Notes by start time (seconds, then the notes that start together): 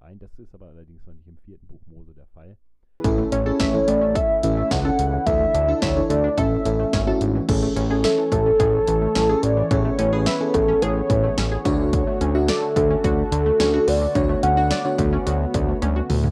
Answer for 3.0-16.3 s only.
3.04 A1 E3 A3 C#4 E4 A4, kick, closed hi-hat
3.18 A3
3.32 A1 C#4 C#5, closed hi-hat
3.46 C#4 E4 G#4 A4
3.60 A1 E5, kick, snare, closed hi-hat
3.73 E3 C#4 E4 A4
3.87 A1 A3 D5, closed hi-hat
4.01 C#4
4.15 A4 E5, kick, closed hi-hat
4.43 A1 E3 C#4 E4 A4 E5, closed hi-hat
4.57 A3
4.71 C#2 C#4 F#5, kick, snare, closed hi-hat
4.85 C#4 E4 A4
4.99 C#2, closed hi-hat
5.13 E3
5.26 D2 D3 E3 D4 E4 A4 E5, kick, closed hi-hat
5.41 A3
5.54 D2 D4, closed hi-hat
5.68 D4 E4 A4
5.82 D2 C#5 E5, kick, snare, closed hi-hat
5.96 E3 D4 E4 A4
6.10 D2 A3 D5, closed hi-hat
6.24 D4
6.37 A1 A3 C#4 E4 A4 E5, kick, closed hi-hat
6.65 A1 E3 C#4 E4 A4, closed hi-hat
6.79 A3
6.93 G#1 C#4, kick, snare, closed hi-hat
7.07 C#4 E4 F#4 A4
7.21 G#1, closed hi-hat
7.35 E3
7.48 A1 E3 A3 C#4 G#4 A4 C#5, kick, closed hi-hat, crash
7.63 A3
7.76 A1 C#4, closed hi-hat
7.90 C#4 G#4 A4 G#5
8.04 A4 E5, snare, closed hi-hat
8.18 E3
8.32 A1 A3 A4, kick, closed hi-hat
8.46 C#4
8.60 A1 G#4, kick, closed hi-hat
8.88 A1 E3, closed hi-hat
9.02 A3
9.15 A1 C#4, snare, closed hi-hat
9.29 C#4 G#4 A4
9.43 A1 D5, closed hi-hat
9.57 E3
9.70 A1 E3 B3 C#4 G#4 A4 C#5, kick, closed hi-hat
9.85 A3
9.99 A1 C#4, closed hi-hat
10.13 C#4 G#4 B4
10.26 B4 E5, snare, closed hi-hat
10.40 E3 C#4 G#4 A4
10.54 A1 A3 A4, kick, closed hi-hat
10.68 C#4
10.82 A1 G#4 C#5, closed hi-hat
11.10 A1 E3, kick, closed hi-hat
11.24 A3
11.38 A1 C#4, snare, closed hi-hat
11.52 G#4
11.65 D2 D3 A3 D4 F#4 C#5, kick, closed hi-hat
11.79 D3
11.93 D3, kick, closed hi-hat
12.07 A3
12.21 D2 C#4, closed hi-hat
12.35 D4 F#4 E5
12.48 A4 D5, snare, closed hi-hat
12.62 D3
12.76 D2 A3 A4, kick, closed hi-hat
12.90 C#4
13.04 D2 F#4, kick, closed hi-hat
13.32 D2 D3, closed hi-hat
13.46 A3
13.60 D2 C#4, snare, closed hi-hat
13.74 D4 F#4 A4
13.88 D2 B3 D5, open hi-hat
14.01 D3
14.15 D2 D3 D4 F#4 C#5, kick, closed hi-hat
14.29 A3
14.43 D2 C#4 F#5, closed hi-hat
14.57 D4 F#4 C#5
14.71 D5, snare, closed hi-hat
14.85 D3 D4 F#4 C#5
14.98 D2 A3, kick, closed hi-hat
15.13 C#4
15.27 D2 F#4, closed hi-hat
15.54 D2 D3, kick, closed hi-hat
15.68 A3
15.82 D2 C#4, closed hi-hat, high tom
15.96 F#4
16.10 D2, mid tom, open hi-hat
16.24 D3, floor tom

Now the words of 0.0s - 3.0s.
ein. Das ist aber allerdings noch nicht im vierten Buch Mose der Fall.